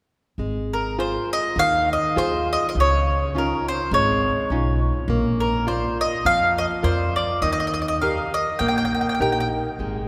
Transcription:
0.38 G#1 G#3
0.73 A#4
0.98 F4 G#4 C5
1.33 D#5
1.56 D#2 D#3 F5
1.93 D#5
2.16 D#2 F4 G#4 C5
2.53 D#5
2.69 D#5
2.75 C#2 C#3
2.80 C#5
3.35 C#4 D#4 F4 A#4
3.68 C5
3.91 G#1 G#3 C#5
4.50 B1 C#4 D#4 F4
5.08 A#1 A#3
5.40 A#4
5.67 F4 A#4 C5 D5
6.01 D#5
6.25 F2 F3 F5
6.58 D#5
6.83 F2 F4 A#4 C5 D5
7.16 D5
7.42 D#2 D#3 D#5
7.52 D#5
7.60 D#5
7.67 D#5
7.74 D#5
7.82 D#5
7.88 D#5
8.02 D#4 G4 A#4 F5
8.34 D#5
8.59 A#1 A#3 G5
8.68 G5
8.78 G5
8.85 G5
8.95 G5
9.01 G5
9.09 G5
9.15 G5
9.20 A#1 D#4 G4 A#4 G5
9.32 G5
9.40 G5
9.79 G#1 G#3

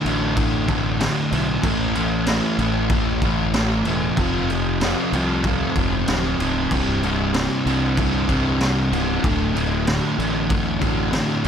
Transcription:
0.05 A1 D2 A2 D3, crash
0.37 D2 A2 D3, kick, crash
0.67 D2 A2 D3, kick, crash
1.00 D2 A2 D3, snare, crash
1.32 B1 D2 A2 D3, crash
1.63 A1 A2 E3 A3, kick, crash
1.95 A2 E3 A3, crash
2.27 A2 E3 A3, snare, crash
2.58 A1 A2 E3 A3, crash
2.90 A2 E3 A3, kick, crash
3.22 A2 E3 A3, kick, crash
3.54 A2 E3 A3, snare, crash
3.85 E1 A2 E3 A3, crash
4.17 F1 F2 C3 F3, kick, crash
4.50 F2 C3 F3, crash
4.81 F2 C3 F3, snare, crash
5.12 C2 F2 C3 F3, crash
5.44 F2 C3 F3, kick, crash
5.76 E1 F2 C3 F3, kick, crash
6.08 D1 F2 C3 F3, snare, crash
6.39 C1 F2 C3 F3, crash
6.71 C1 C2 G2 C3, kick, crash
7.03 C2 G2 C3, crash
7.34 C2 G2 C3, snare, crash
7.66 C2 G2 C3, crash
7.97 C2 G2 C3, kick, crash
8.29 C2 G2 C3, kick, crash
8.61 C2 G2 C3, snare, crash
8.92 C#1 C2 G2 C3, crash
9.24 D1 D2 A2 D3, kick, crash
9.54 D2 A2 D3, crash
9.87 D2 A2 D3, snare, crash
10.18 A1 D2 A2 D3, crash
10.49 D2 A2 D3, kick, crash
10.80 D2 A2 D3, kick, crash
11.11 D2 A2 D3, snare, crash
11.44 D2 A2 D3

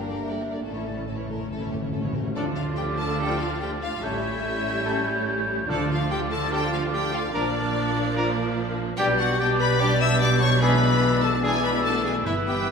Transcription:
Already playing: G1 G2 A#3 D4 A#4
0.00 G3 D4 A#4 F5
0.11 D3 A#3 G4 D5
0.22 G3 D4 A#4 E5
0.32 D3 A#3 G4 D5
0.43 G3 D4 A#4
0.53 D3 A#3 G4 D5
0.64 A1 A2 A3 C#4 E4 A4 D5
0.73 A2 E3 C#4 E4 C#5
0.81 A2
0.86 A2 A3 C#4 A4
0.97 A2 E3 C#4 E4 C#5
1.05 A2 A3 C#4 A4
1.09 A2 C#5
1.18 E3 C#4 E4 C#5
1.28 A2 A3 C#4 A4 A#4
1.35 A2
1.41 A2 E3 C#4 E4 C#5
1.49 A2 A3 C#4 A4
1.59 A2 E3 C#4 E4 C#5
1.67 A2
1.72 A2 A3 C#4 G4 A4
1.82 A2 E3 C#4 E4 C#5
1.90 A2 A4
1.94 A2 A3 C#4
2.04 A2 E3 C#4 E4 C#5
2.12 A2 A3 C#4 A4 A#4
2.20 A2
2.25 A2 E3 C#4 E4 C#5
2.35 D2 D3 F3 A3 D4 F4 A4 D5 F6
2.56 F4 F5
2.77 G4 G5
2.98 A4 A5
3.19 F3 D4 G4 A4 G5
3.41 F4 F5
3.61 G4 G5
3.82 F4 F5
4.02 A1 A2 G3 A3 C#4 E4 A4 C#5 E5 G6
4.86 G3 C#4 A4
5.67 D2 D3 F3 A3 D4 F4 A4 D5 F6
5.90 F4 F5
6.10 G4 G5
6.31 A4 A5
6.52 F3 D4 G4 A4 G5
6.72 F4 F5
6.93 G4 G5
7.13 F4 F5
7.34 A#1 A#2 F3 A#3 D4 A#4 D5
8.16 F3 D4 A#4
8.97 B1 B2 G3 B3 D4 G4 D5 G5 G6
9.18 F#4 F#5
9.39 G3 B3 D4 G4 D5 G5 G6
9.60 B4 B5
9.80 G3 B3 D4 G4 D5 D6 G6
10.00 E5 E6
10.20 D5 D6
10.41 C#5 C#6
10.60 E3 G#3 B3 D4 G#4 B4 D5 B5 E6
11.23 A4 A5
11.43 E3 G#3 B3 D4 G#4 D5 G#5 E6
11.63 B4 B5
11.85 A3 A4 A5
12.04 G#4 G#5
12.25 G1 G2 E3 B3 E4 B4 E5 E6
12.47 G4 G5

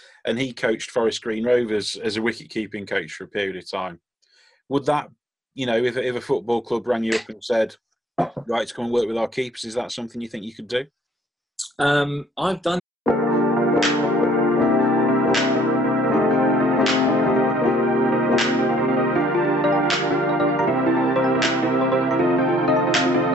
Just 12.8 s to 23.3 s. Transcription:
13.06 A#3 D4 F4 G4 A4 A#4 F5
13.27 D4 F4 G4 A#4 A5
13.56 D4 F4 G4 A#4 F5
13.73 A#3 D4 F4 G4 A4 A#4 F5
13.84 D4 F4 G4 A#4 F5, clap
14.03 D4 F4 G4 A#4 F5
14.21 A#3 D4 F4 A4
14.32 D4 F4 G4 A#4 F5
14.51 D4 F4 G4 A#4 F5
14.58 A#3 C4 D4 E4 G4 A#4 E5
14.79 C4 E4 G4 A#4 A5
15.08 C4 E4 G4 A#4 E5
15.25 A#3 C4 D4 E4 G4 A#4 E5
15.29 G4
15.36 C4 E4 G4 A#4 E5, clap
15.55 C4 E4 G4 A#4 E5
15.84 C4 E4 G4 A#4 E5
16.03 C4 E4 G4 A#4 E5
16.10 A3 C4 D#4 F4 A4 D#5
16.14 G4
16.31 C4 D#4 F4 A4 G5
16.60 C4 D#4 F4 A4 D#5
16.77 A3 C4 D#4 F4 A4 D#5
16.81 G4
16.87 C4 D#4 F4 A4 D#5, clap
17.06 C4 D#4 F4 A4 D#5
17.24 A3 C4 D#4 G4
17.36 C4 D#4 G4 A#4 D#5
17.55 C4 D#4 G4 A#4 D#5
17.62 A#3 C4 D#4 F4 G4 A#4 D#5
17.66 G4
17.83 C4 D#4 G4 A#4 G5
18.12 C4 D#4 G4 A#4 D#5
18.29 A#3 C4 D#4 F4 G4 A#4 D#5
18.33 G4
18.39 C4 D#4 G4 A#4 D#5, clap
18.59 C4 D#4 G4 A#4 G5
18.69 C4 D#4 G4 A#4 F5
18.77 C4 D#4 G4 A#4 C5
18.88 C4 D#4 G4 A#4 F5
18.97 C4 D#4 G4 A#4 D#5
19.15 D4 F4 G4 A#4 F5
19.34 D4 F4 G4 A#4 A5
19.45 F4
19.64 D4 F4 G4 A#4 D5 F5
19.72 G5
19.83 D4 F4 G4 A#4 F5
19.91 D4 F4 G4 A#4 F5, clap
20.02 F4
20.10 D4 F4 G4 A#4 F5
20.29 D5
20.40 D4 F4 G4 A#4 D5 F5
20.59 D4 F4 G4 A#4 F5 A#5
20.67 C4 E4 G4 A#4 E5
20.86 C4 E4 G4 A#4 A5
20.97 E4
21.16 C4 E4 G4 A#4 C5 E5
21.24 G5
21.35 C4 E4 G4 A#4 E5
21.43 C4 E4 G4 A#4 E5, clap
21.54 E4
21.62 C4 E4 G4 A#4 E5
21.81 C5
21.92 C4 E4 G4 A#4 C5 E5
22.11 C4 E4 G4 A#4 E5 A#5
22.19 C4 D#4 F4 A4 D#5
22.38 C4 D#4 F4 A4 G5
22.49 F4
22.68 C4 D#4 F4 A4 D#5
22.76 A5
22.87 C4 D#4 F4 A4 D#5
22.95 C4 D#4 F4 A4 D#5 F5, clap
23.06 F4
23.14 C4 D#4 F4 A4 D#5

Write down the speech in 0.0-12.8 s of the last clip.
and he coached Forest Green Rovers as a wicket keeping coach for a period of time. Would that, you know, if, if a football club rang you up and said, right, to come and work with our keepers, is that something you think you could do? Um, I've done